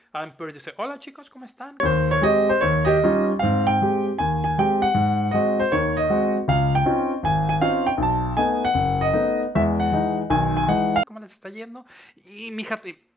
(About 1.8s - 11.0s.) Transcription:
1.83 2.17 D#2 medium
1.83 2.09 C5 medium
2.11 2.23 C#5 medium
2.21 2.49 G#3 medium
2.21 2.50 C4 medium
2.21 2.50 G4 medium
2.21 2.48 D#5 loud
2.49 2.62 C5 medium
2.61 2.97 D#2 medium
2.61 2.87 C#5 medium
2.85 2.95 G4 medium
2.85 3.24 D#5 medium
3.04 3.31 G3 medium
3.04 3.31 C#4 medium
3.04 3.31 D#4 medium
3.04 3.31 F4 medium
3.39 3.77 G#2 medium
3.39 3.76 C4 medium
3.39 3.67 F5 medium
3.67 4.03 G5 medium
3.82 4.08 G#3 soft
3.82 4.08 C4 soft
3.82 4.09 G4 medium
4.19 4.53 D#2 medium
4.19 4.42 G#5 medium
4.44 4.58 G#5 medium
4.58 4.84 G#3 medium
4.58 4.85 C4 soft
4.58 4.85 G4 medium
4.58 4.82 G5 medium
4.82 5.35 F#5 loud
4.94 5.28 G#2 medium
5.31 5.60 G#3 medium
5.31 5.61 C4 soft
5.31 5.61 F#4 medium
5.31 5.59 D#5 medium
5.60 5.73 C5 medium
5.72 6.05 D#2 medium
5.72 6.05 D#3 medium
5.72 5.98 C#5 medium
5.97 6.32 D#5 medium
6.10 6.36 G#3 medium
6.10 6.37 C4 medium
6.10 6.36 F#4 medium
6.48 6.81 C#2 medium
6.48 6.72 F5 medium
6.75 7.09 G5 medium
6.86 7.12 C4 soft
6.86 7.12 C#4 soft
6.86 7.12 D#4 soft
6.86 7.13 F4 medium
7.23 7.56 G#1 medium
7.23 7.48 G#5 medium
7.49 7.54 G#5 medium
7.61 7.88 C4 medium
7.61 7.88 C#4 soft
7.61 7.88 D#4 soft
7.61 7.88 F4 medium
7.61 7.88 F5 medium
7.87 7.92 G5 medium
7.98 8.32 B1 medium
8.03 8.40 A5 medium
8.37 8.64 A3 soft
8.37 8.64 B3 soft
8.37 8.65 D#4 medium
8.37 8.63 G#5 medium
8.65 9.04 F#5 loud
8.74 9.09 F#1 medium
9.01 9.39 D#5 medium
9.14 9.42 A3 soft
9.14 9.42 B3 soft
9.14 9.42 D#4 medium
9.55 9.89 E2 medium
9.55 9.89 G#3 medium
9.55 9.61 E5 medium
9.80 10.16 F#5 medium
9.92 10.20 E3 soft
9.92 10.20 G#3 soft
9.92 10.21 D#4 medium
10.30 10.64 B1 medium
10.30 10.64 D#3 medium
10.30 10.55 G#5 medium
10.57 10.71 G#5 medium
10.68 10.96 E3 medium
10.68 10.96 G#3 soft
10.68 10.96 D#4 medium
10.68 10.96 F#5 medium
10.96 11.03 F5 loud

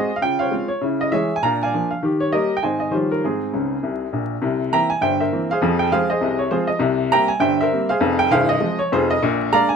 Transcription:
0.00 0.15 G#4 medium
0.00 0.15 C5 medium
0.00 0.16 D#5 medium
0.16 0.22 F5 medium
0.22 0.47 C#3 medium
0.22 0.40 F4 soft
0.22 0.40 G5 medium
0.39 0.68 C5 medium
0.39 0.67 C#5 medium
0.39 0.69 F5 medium
0.51 0.68 G#3 soft
0.51 0.68 C4 soft
0.51 0.68 F4 soft
0.68 0.81 C#5 medium
0.81 1.07 C#3 medium
0.81 1.00 E4 soft
1.01 1.12 D#5 medium
1.12 1.28 E3 soft
1.12 1.29 G#3 medium
1.12 1.29 C#4 soft
1.12 1.35 G#4 medium
1.12 1.34 C#5 medium
1.12 1.36 E5 medium
1.36 1.42 G#5 medium
1.43 1.68 A#2 medium
1.43 1.60 D4 soft
1.43 1.59 D5 medium
1.43 1.60 F5 medium
1.43 1.60 A#5 loud
1.63 1.90 D5 medium
1.63 1.89 F5 medium
1.63 1.91 G#5 medium
1.74 1.90 F3 soft
1.74 1.90 A#3 soft
1.74 1.90 D4 medium
1.91 2.02 F5 medium
2.03 2.28 D#3 medium
2.03 2.20 G4 medium
2.20 2.32 C#5 medium
2.32 2.49 G3 soft
2.32 2.49 A#3 soft
2.32 2.49 C#4 soft
2.32 2.55 G4 medium
2.32 2.55 A#4 medium
2.32 2.56 D#5 medium
2.57 2.62 G5 medium
2.63 2.88 G#2 medium
2.63 2.79 D#3 soft
2.63 2.79 G#3 soft
2.63 2.80 C4 soft
2.63 2.80 C5 medium
2.63 2.78 D#5 medium
2.63 2.80 G#5 medium
2.80 2.92 D#5 medium
2.91 3.17 D#3 medium
2.91 3.08 F3 soft
2.91 3.08 G3 soft
2.91 3.09 C#4 soft
2.91 3.09 F4 medium
2.91 3.09 G4 soft
2.91 3.09 C5 medium
3.12 3.23 A#4 medium
3.24 3.49 G#2 medium
3.24 4.10 C4 medium
3.24 4.10 D#4 soft
3.24 4.13 G#4 medium
3.53 3.75 C#2 medium
3.53 3.75 C#3 medium
3.83 4.05 C2 medium
3.83 4.05 C3 soft
4.13 4.35 A#1 medium
4.13 4.35 A#2 medium
4.42 4.67 C2 medium
4.42 4.67 C3 medium
4.72 4.88 E3 soft
4.72 4.89 A#3 soft
4.72 4.89 C4 soft
4.72 4.89 E5 medium
4.72 4.89 G5 medium
4.72 4.90 A#5 loud
4.90 5.02 G#5 medium
5.01 5.27 G1 medium
5.01 5.27 G2 medium
5.01 5.19 C5 medium
5.01 5.19 E5 medium
5.01 5.20 G5 medium
5.20 5.48 A#4 medium
5.20 5.48 C5 medium
5.20 5.50 E5 medium
5.32 5.49 E3 soft
5.32 5.49 A#3 soft
5.32 5.49 C4 soft
5.51 5.79 G#4 medium
5.51 5.79 C5 medium
5.51 5.80 F5 medium
5.62 5.87 F2 medium
5.62 5.87 F3 medium
5.79 5.91 G5 medium
5.91 6.08 F3 medium
5.91 6.09 G#3 soft
5.91 6.09 C4 medium
5.91 6.09 G#4 medium
5.91 6.09 C5 medium
5.91 6.10 F5 loud
6.10 6.38 G#4 medium
6.10 6.38 C5 medium
6.10 6.39 D#5 medium
6.21 6.47 C2 medium
6.21 6.47 C3 medium
6.39 6.51 C#5 medium
6.51 6.68 F3 soft
6.51 6.68 G#3 soft
6.51 6.68 C4 medium
6.51 6.68 F4 medium
6.51 6.69 G#4 medium
6.51 6.69 C5 medium
6.67 6.80 D#5 medium
6.79 7.06 C2 medium
6.79 7.06 C3 medium
7.12 7.28 G3 medium
7.12 7.29 A#3 medium
7.12 7.29 C4 medium
7.12 7.29 E5 medium
7.12 7.29 G5 medium
7.12 7.29 A#5 loud
7.28 7.41 G#5 medium
7.40 7.66 G1 medium
7.40 7.66 G2 medium
7.40 7.58 C5 medium
7.40 7.58 E5 medium
7.40 7.59 G5 loud
7.61 7.89 A#4 medium
7.61 7.88 C5 medium
7.61 7.90 E5 medium
7.72 7.88 G3 soft
7.72 7.89 A#3 soft
7.72 7.89 C4 medium
7.89 8.18 G#4 medium
7.89 8.17 C5 medium
7.89 8.19 F5 loud
8.00 8.25 F1 medium
8.00 8.25 F2 medium
8.19 8.31 G5 loud
8.31 8.55 C1 medium
8.31 8.55 C2 medium
8.31 8.48 G#4 medium
8.31 8.48 C5 medium
8.31 8.49 F5 loud
8.49 8.79 D#5 loud
8.60 8.77 F3 medium
8.60 8.77 G#3 medium
8.60 8.77 C4 medium
8.79 8.91 C#5 medium
8.92 9.16 F1 medium
8.92 9.16 F2 medium
8.92 9.09 F4 medium
8.92 9.09 G#4 medium
8.92 9.10 C5 loud
9.11 9.22 D#5 loud
9.22 9.47 A#1 medium
9.22 9.47 A#2 loud
9.52 9.68 G#3 medium
9.52 9.69 A#3 medium
9.52 9.69 D4 medium
9.52 9.69 D5 medium
9.52 9.69 F5 medium
9.52 9.70 A#5 loud
9.69 9.76 G#5 medium

